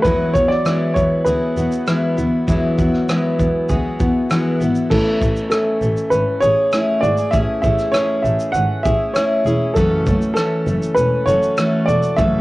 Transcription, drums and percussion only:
0.05 kick medium
0.05 shaker medium
0.35 kick medium
0.35 shaker soft
0.51 cross-stick soft
0.66 cross-stick medium
0.66 shaker medium
0.96 kick medium
0.96 shaker soft
1.26 shaker medium
1.57 shaker soft
1.72 shaker soft
1.87 cross-stick medium
1.87 shaker medium
2.18 shaker soft
2.48 kick medium
2.48 shaker medium
2.78 kick medium
2.78 shaker soft
2.94 cross-stick soft
3.09 cross-stick medium
3.09 shaker medium
3.39 kick medium
3.39 shaker soft
3.69 kick medium
3.69 shaker medium
4.00 kick medium
4.00 shaker soft
4.30 cross-stick medium
4.30 shaker medium
4.61 shaker soft
4.75 shaker soft
4.91 kick loud
4.91 crash medium
5.22 kick medium
5.22 shaker soft
5.36 shaker soft
5.51 cross-stick loud
5.51 shaker medium
5.82 shaker soft
5.97 shaker soft
6.12 shaker medium
6.42 shaker medium
6.72 cross-stick medium
6.72 shaker medium
7.03 shaker soft
7.17 shaker soft
7.33 kick loud
7.33 shaker medium
7.64 kick medium
7.64 shaker soft
7.79 cross-stick soft
7.79 shaker soft
7.94 cross-stick medium
7.94 shaker medium
8.25 shaker soft
8.40 shaker medium
8.54 shaker medium
8.85 kick medium
8.85 shaker medium
9.15 cross-stick loud
9.15 shaker medium
9.46 shaker soft
9.76 kick medium
9.76 shaker medium
10.06 kick medium
10.06 shaker soft
10.22 shaker soft
10.36 cross-stick medium
10.36 shaker medium
10.67 shaker soft
10.83 shaker medium
10.97 shaker medium
11.28 shaker medium
11.43 shaker soft
11.57 cross-stick loud
11.57 shaker medium
11.89 shaker medium
12.03 shaker soft
12.18 kick loud
12.18 shaker medium

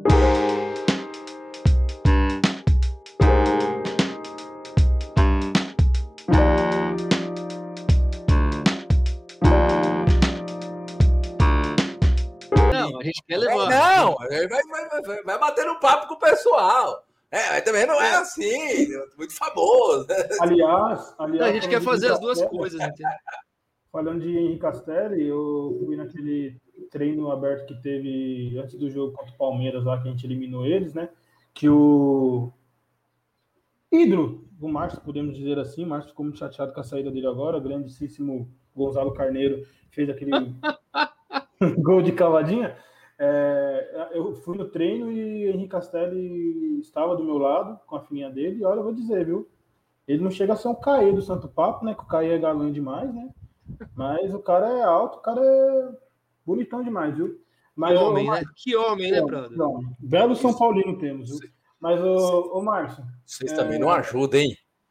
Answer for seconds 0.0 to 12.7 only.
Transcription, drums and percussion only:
0.10 kick loud
0.10 closed hi-hat medium
0.10 crash medium
0.35 closed hi-hat medium
0.49 closed hi-hat medium
0.76 closed hi-hat soft
0.88 snare loud
0.88 closed hi-hat medium
1.14 closed hi-hat soft
1.27 closed hi-hat medium
1.54 closed hi-hat medium
1.66 kick medium
1.66 closed hi-hat medium
1.89 closed hi-hat soft
2.05 kick loud
2.05 closed hi-hat medium
2.30 closed hi-hat soft
2.44 snare loud
2.44 closed hi-hat loud
2.67 kick loud
2.67 closed hi-hat medium
2.83 closed hi-hat medium
3.06 closed hi-hat soft
3.21 kick loud
3.21 closed hi-hat medium
3.46 closed hi-hat medium
3.60 closed hi-hat medium
3.85 snare soft
3.85 closed hi-hat soft
3.99 snare loud
3.99 closed hi-hat medium
4.25 closed hi-hat medium
4.38 closed hi-hat medium
4.65 closed hi-hat soft
4.77 kick loud
4.77 closed hi-hat medium
5.01 closed hi-hat soft
5.17 kick medium
5.17 closed hi-hat medium
5.42 closed hi-hat soft
5.55 snare loud
5.55 closed hi-hat loud
5.79 kick loud
5.79 closed hi-hat soft
5.95 closed hi-hat medium
6.18 closed hi-hat soft
6.33 kick loud
6.33 closed hi-hat medium
6.58 closed hi-hat medium
6.72 closed hi-hat medium
6.98 closed hi-hat soft
7.11 snare loud
7.11 closed hi-hat medium
7.36 closed hi-hat soft
7.50 closed hi-hat medium
7.77 closed hi-hat medium
7.89 kick loud
7.89 closed hi-hat medium
8.13 closed hi-hat soft
8.28 kick medium
8.28 closed hi-hat medium
8.52 closed hi-hat medium
8.66 snare loud
8.66 closed hi-hat medium
8.90 kick medium
8.90 closed hi-hat soft
9.06 closed hi-hat medium
9.29 closed hi-hat soft
9.44 kick loud
9.44 closed hi-hat medium
9.69 closed hi-hat medium
9.83 closed hi-hat medium
10.07 kick medium
10.07 snare soft
10.07 closed hi-hat soft
10.22 snare loud
10.22 closed hi-hat medium
10.48 closed hi-hat soft
10.62 closed hi-hat medium
10.88 closed hi-hat medium
11.00 kick loud
11.00 closed hi-hat medium
11.23 closed hi-hat soft
11.40 kick medium
11.40 closed hi-hat medium
11.64 closed hi-hat soft
11.78 snare loud
11.78 closed hi-hat loud
12.02 kick medium
12.02 snare soft
12.02 closed hi-hat soft
12.18 closed hi-hat medium
12.41 closed hi-hat soft
12.56 kick loud
12.56 closed hi-hat medium

